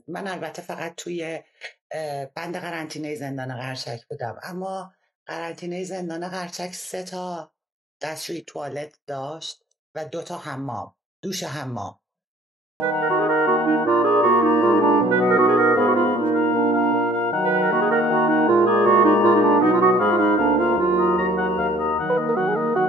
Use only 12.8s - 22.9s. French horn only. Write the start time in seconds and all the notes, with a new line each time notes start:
13.10 D#4
13.49 A#3
13.87 D4
14.25 A#3
14.63 G#3
15.01 F#3
15.38 D#4
15.75 B3
16.15 A#3
17.33 F#3
17.71 A#3
18.48 G#3
19.63 F#3
20.00 G#3
20.38 A#3
20.78 F#3
21.99 D#3
22.37 D#3
22.76 D#3